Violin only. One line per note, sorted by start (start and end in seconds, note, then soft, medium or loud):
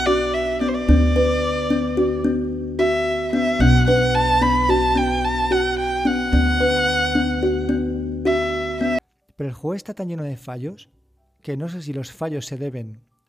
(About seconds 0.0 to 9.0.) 0.06 0.35 D5 medium
0.34 0.61 E5 medium
0.61 0.70 D5 medium
0.68 0.76 C5 medium
0.75 2.24 D5 medium
2.79 3.29 E5 medium
3.33 3.62 E5 medium
3.61 3.87 F#5 medium
3.88 4.16 F#5 medium
4.15 4.44 A5 medium
4.42 4.71 B5 medium
4.70 4.99 A5 medium
4.97 5.27 G5 medium
5.25 5.53 A5 medium
5.52 5.78 F#5 medium
5.79 6.09 G5 medium
6.07 7.70 F#5 medium
8.26 8.77 E5 medium
8.82 8.99 E5 medium